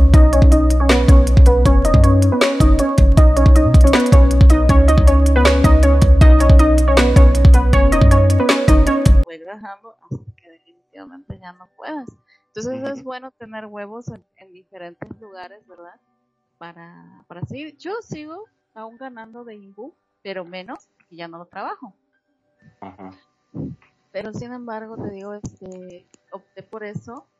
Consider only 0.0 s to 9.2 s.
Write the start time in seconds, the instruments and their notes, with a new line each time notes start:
Already playing: 808-style bass C#2, synth pluck C#4 C#5
0.14 808-style bass B1, synth pluck D#4 D#5, kick, closed hi-hat
0.33 synth pluck C#4 C#5, closed hi-hat
0.42 808-style bass B1, kick
0.52 synth pluck D#4 D#5, closed hi-hat
0.70 closed hi-hat
0.80 synth pluck C#4 C#5
0.89 synth pluck B3 B4, snare, clap, closed hi-hat
1.08 808-style bass B1, synth pluck C#4 C#5, kick, closed hi-hat
1.27 closed hi-hat
1.37 808-style bass B1, kick
1.46 synth pluck B3 B4, closed hi-hat
1.65 808-style bass F#1, synth pluck C#4 C#5, kick, closed hi-hat
1.85 808-style bass E1, synth pluck D#4 D#5, closed hi-hat
1.94 808-style bass F#2, kick
2.04 synth pluck C#4 C#5, closed hi-hat
2.22 closed hi-hat
2.32 synth pluck B3 B4
2.41 synth pluck C#4 C#5, snare, clap, closed hi-hat
2.60 808-style bass F#1, synth pluck D#4 D#5, kick, closed hi-hat
2.79 synth pluck C#4 C#5, closed hi-hat
2.98 808-style bass F#1, kick, closed hi-hat
3.17 808-style bass B1, synth pluck D#4 D#5, kick, closed hi-hat
3.37 synth pluck C#4 C#5, closed hi-hat
3.46 808-style bass B1, kick
3.55 synth pluck D#4 D#5, closed hi-hat
3.65 808-style bass B2
3.74 808-style bass B1, kick, closed hi-hat
3.81 synth pluck C#5, closed hi-hat
3.85 synth pluck C#4, closed hi-hat
3.93 synth pluck B3 B4, snare, clap, closed hi-hat
4.00 closed hi-hat
4.06 closed hi-hat
4.12 808-style bass B1, synth pluck C#4 C#5, kick, closed hi-hat
4.31 closed hi-hat
4.41 808-style bass B1, kick
4.50 synth pluck D#4 D#5, closed hi-hat
4.69 808-style bass C#2, synth pluck C#4 C#5, kick, closed hi-hat
4.88 synth pluck D#4 D#5, closed hi-hat
4.98 808-style bass C#2, kick
5.07 synth pluck C#4 C#5, closed hi-hat
5.26 closed hi-hat
5.36 synth pluck B3 B4
5.45 synth pluck C#4 C#5, snare, clap, closed hi-hat
5.64 808-style bass C#2, synth pluck D#4 D#5, kick, closed hi-hat
5.83 synth pluck C#4 C#5, closed hi-hat
6.02 808-style bass C#2, kick, closed hi-hat
6.21 808-style bass B1, synth pluck D#4 D#5, kick, closed hi-hat
6.40 synth pluck C#4 C#5, closed hi-hat
6.50 808-style bass B1, kick
6.59 synth pluck D#4 D#5, closed hi-hat
6.78 closed hi-hat
6.88 synth pluck C#4 C#5
6.97 synth pluck B3 B4, snare, clap, closed hi-hat
7.16 808-style bass B1, synth pluck C#4 C#5, kick, closed hi-hat
7.35 closed hi-hat
7.45 808-style bass B1, kick
7.54 synth pluck B3 B4, closed hi-hat
7.73 808-style bass F#1, synth pluck C#4 C#5, kick, closed hi-hat
7.92 808-style bass E1, synth pluck D#4 D#5, closed hi-hat
8.02 808-style bass F#2, kick
8.11 synth pluck C#4 C#5, closed hi-hat
8.30 closed hi-hat
8.40 synth pluck B3 B4
8.49 synth pluck C#4 C#5, snare, clap, closed hi-hat
8.68 808-style bass F#1, synth pluck D#4 D#5, kick, closed hi-hat
8.87 synth pluck C#4 C#5, closed hi-hat
9.05 808-style bass F#1, kick, closed hi-hat